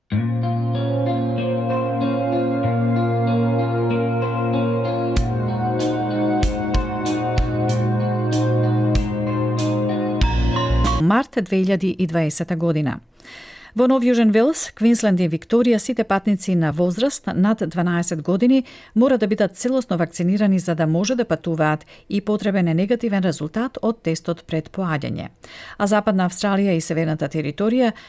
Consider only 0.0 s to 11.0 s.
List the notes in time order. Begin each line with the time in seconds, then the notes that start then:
0.12 A#2 A#3 C#4 F4 C5 F5
0.43 F4
0.75 C#4
1.06 F4
1.38 A#3
1.70 C5
2.01 C#4
2.32 F4
2.64 A#2 A#4
2.96 F4
3.27 C#4
3.59 F4
3.91 A#3
4.22 C5
4.53 C#4
4.85 F4
5.16 A#2 G#3 D#4 F#4 C5 F#5, kick, closed hi-hat
5.48 F#4
5.79 D#4, closed hi-hat
6.11 F#4
6.43 G#3, kick, closed hi-hat
6.74 C5, kick
7.05 D#4, closed hi-hat
7.37 F#4, kick
7.68 A#2, closed hi-hat
8.00 F#4
8.32 D#4, closed hi-hat
8.64 F#4
8.95 G#3, kick, closed hi-hat
9.27 C5
9.58 D#4, closed hi-hat
9.89 F#4
10.21 A#1 A#2 F3 A#3 C#4 F4 A#5, kick, crash
10.53 C#4 C6
10.69 A#1
10.84 F4 C#6, snare, closed hi-hat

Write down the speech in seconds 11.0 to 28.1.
март 2020 година. Во Нов Јужен Велс, Квинсленд и Викторија сите патници на возраст над 12 години мора да бидат целосно вакцинирани за да може да патуваат и потребен е негативен резултат од тестот пред поаѓање. А Западна Австралија и Северната територија